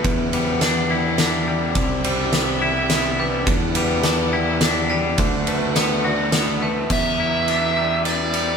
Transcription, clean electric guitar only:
X:1
M:3/4
L:1/8
Q:1/4=105
K:Em
V:1 name="Clean electric guitar"
E,, G, D E D G, | C, G, B, E B, G, | E,, G, D E D G, | D, A, B, F B, A, |
E,, E D G, E, G, |]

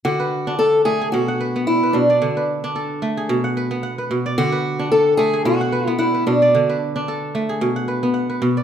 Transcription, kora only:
X:1
M:4/4
L:1/16
Q:"Swing 16ths" 1/4=111
K:Dlyd
V:1 name="Kora"
z B3 A3 G2 f B3 B2 d- | d B3 A3 G2 f B2 f B2 d- | d B3 A3 G2 f B2 f B2 d- | d B3 A3 G2 f B2 f B2 d |]
V:2 name="Kora" clef=bass
D,2 z D2 z A,2 B,,2 z B,2 z B,,2 | D,2 z D2 z A,2 B,,2 z B,2 z B,,2 | D,2 z D2 z A,2 B,,2 z B,2 z B,,2 | D,2 z D2 z A,2 B,,2 z B,2 z B,,2 |]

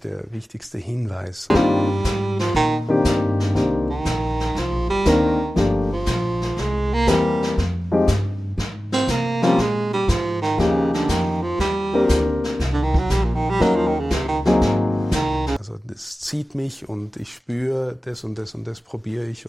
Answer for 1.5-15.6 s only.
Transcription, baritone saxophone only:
X:1
M:4/4
L:1/16
Q:"Swing" 1/4=119
K:Cm
V:1 name="Baritone saxophone" clef=bass
G,6 F,2 E,2 z6 | z2 E,6 F,2 G,2 E,4 | z2 F,6 A,2 B,2 G,4 | z8 z2 C2 B,2 G,2 |
A,2 G,2 F,2 E,2 _D,2 =D,2 E,2 F,2 | G,6 z3 D, E, ^F, G, B,, E, G, | _G, F, E, _D, C, E, z6 E,2 D,2 |]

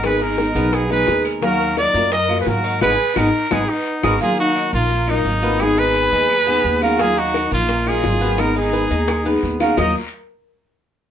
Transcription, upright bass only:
X:1
M:4/4
L:1/8
Q:1/4=172
K:Ebm
V:1 name="Upright bass" clef=bass
A,,,3 C,,3 E,,2- | E,,3 G,,3 A,,2 | A,,, z A,,, z A,,, z2 A,,, | z3 B,,,3 A,,,2- |
A,,,3 E,,3 E,,2- | E,,3 B,,,3 A,,,2- | A,,,3 E,,3 E,,2 | E,, z6 z |]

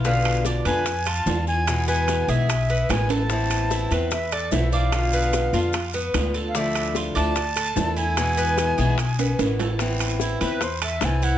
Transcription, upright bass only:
X:1
M:4/4
L:1/8
Q:1/4=148
K:Am
V:1 name="Upright bass" clef=bass
B,,,3 F,,3 E,,2- | E,,3 B,,,3 A,,,2- | A,,,3 E,,3 B,,,2- | B,,,3 F,,3 D,,2- |
D,,3 D,,3 E,,2- | E,,3 B,,,3 A,,,2- | A,,,3 E,,3 C,,2 |]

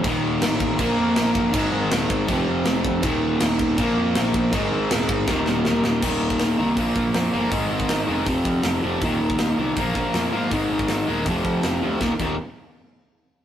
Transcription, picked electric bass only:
X:1
M:4/4
L:1/8
Q:1/4=160
K:Ablyd
V:1 name="Picked electric bass" clef=bass
E,,,2 =A,,,2 B,,, F,, B,,, G,,, | A,,, A,,, E,,, A,,, F,,, F,,, F,,, F,,, | E,,,2 E,,,2 B,,, F,, B,,, B,,, | A,,, A,,, E,,, A,,, E,,, E,,, E,,, E,,, |
E,,, E,,, E,,, C,, B,,, B,,, F,, G,,, | A,,, A,,, A,,, F,,, F,,, F,, F,,, F,,, | E,,, E,,, E,,, C,, B,,, B,,, F,, A,, | A,,, A,,, A,,, E,,, F,,, F,, F,,, D,, |
E,,, E,,, z6 |]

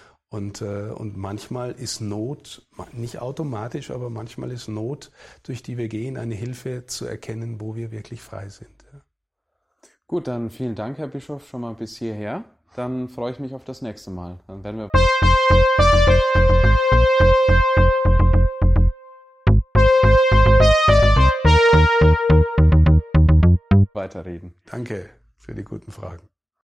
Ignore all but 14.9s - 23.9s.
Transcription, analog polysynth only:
X:1
M:4/4
L:1/8
Q:1/4=106
K:Fdor
V:1 name="Analog polysynth"
c c2 d c4- | c6 z2 | z c3 e d c B- | B3 z4 z |]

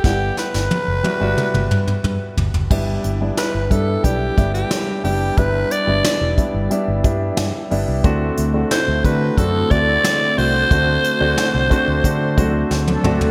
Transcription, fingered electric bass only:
X:1
M:4/4
L:1/16
Q:1/4=90
K:Em
V:1 name="Fingered electric bass" clef=bass
G,,,2 z G,,, z F,,, z G,,, z G,,, G,,2 G,, z G,,, F,,, | G,,,2 G,,,2 z G,,, G,,2 B,,,2 G,,,2 z2 F,,,2 | G,,,2 z G,,, z E,,, z G,,, z G,,, G,,2 G,, z G,,, C,, | D,,2 D,,2 z D,, D,2 F,,2 D,,2 z2 C,,2 |
D,,2 z D,, z C,, z D,, D,2 D,,2 D,,2 D,, z |]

